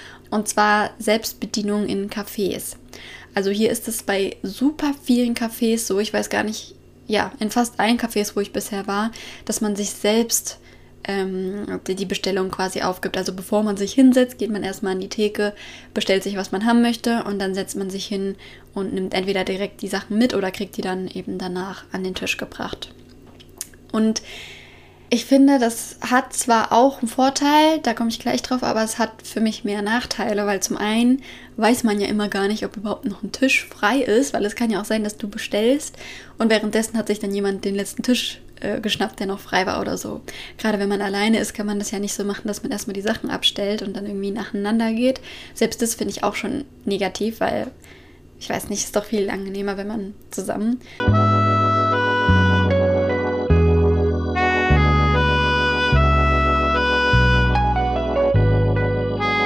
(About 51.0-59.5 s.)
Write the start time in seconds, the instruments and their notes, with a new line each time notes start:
Already playing: tonewheel organ G#3 B3 D4 F#4
51.08 fingered electric bass G#2
51.14 harmonica E5
51.94 harmonica B4
52.28 fingered electric bass F#2
52.70 electric slide guitar C#5
53.09 electric slide guitar B4
53.49 fingered electric bass E2, tonewheel organ G#3 B3 D4 F#4, electric slide guitar G#4
54.36 harmonica F#4
54.70 fingered electric bass D2
54.77 harmonica G#4
55.16 harmonica B4
55.92 fingered electric bass C#2
55.97 harmonica E5
56.77 harmonica B4
57.13 fingered electric bass B1
57.55 electric slide guitar G#5
57.76 electric slide guitar F#5
57.96 electric slide guitar E5
58.16 electric slide guitar C#5
58.34 fingered electric bass G#1, tonewheel organ F#3 G#3 B3 D4, electric slide guitar B4
58.76 electric slide guitar B4
59.20 harmonica G#4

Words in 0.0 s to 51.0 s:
Und zwar Selbstbedienung in Cafés. Also hier ist es bei super vielen Cafés so, ich weiß gar nicht, ja, in fast allen Cafés, wo ich bisher war, dass man sich selbst ähm, die Bestellung quasi aufgibt. Also bevor man sich hinsetzt, geht man erstmal an die Theke, bestellt sich, was man haben möchte und dann setzt man sich hin und nimmt entweder direkt die Sachen mit oder kriegt die dann eben danach an den Tisch gebracht. Und ich finde, das hat zwar auch einen Vorteil, da komme ich gleich drauf, aber es hat für mich mehr Nachteile, weil zum einen weiß man ja immer gar nicht, ob überhaupt noch ein Tisch frei ist, weil es kann ja auch sein, dass du bestellst und währenddessen hat sich dann jemand den letzten Tisch äh, geschnappt, der noch frei war oder so. Gerade wenn man alleine ist, kann man das ja nicht so machen, dass man erstmal die Sachen abstellt und dann irgendwie nacheinander geht. Selbst das finde ich auch schon negativ, weil ich weiß nicht, ist doch viel angenehmer, wenn man zusammen